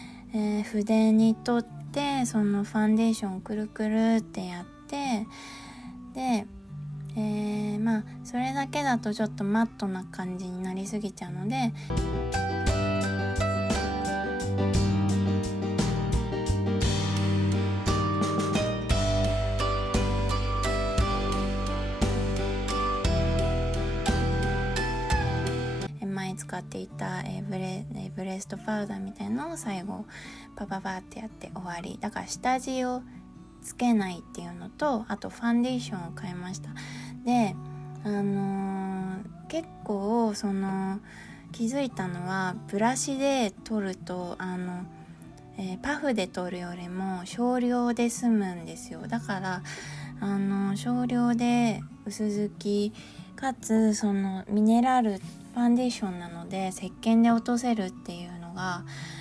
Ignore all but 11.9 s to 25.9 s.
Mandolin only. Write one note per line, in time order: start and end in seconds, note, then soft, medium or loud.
11.90 12.30 A5 loud
12.34 12.67 G5 medium
12.69 13.02 E5 loud
13.03 13.36 G5 medium
13.40 13.72 E5 medium
13.75 14.41 G5 loud
17.88 18.55 D5 loud
18.55 18.88 D#5 loud
18.91 19.59 E5 loud
19.60 19.92 D5 medium
19.95 20.30 B4 medium
20.31 20.66 D5 medium
20.64 21.00 E5 medium
21.00 22.34 D5 medium
22.68 23.04 D5 medium
23.05 24.12 E5 loud
24.06 24.76 G5 loud
24.76 25.10 A5 loud
25.10 25.87 G5 loud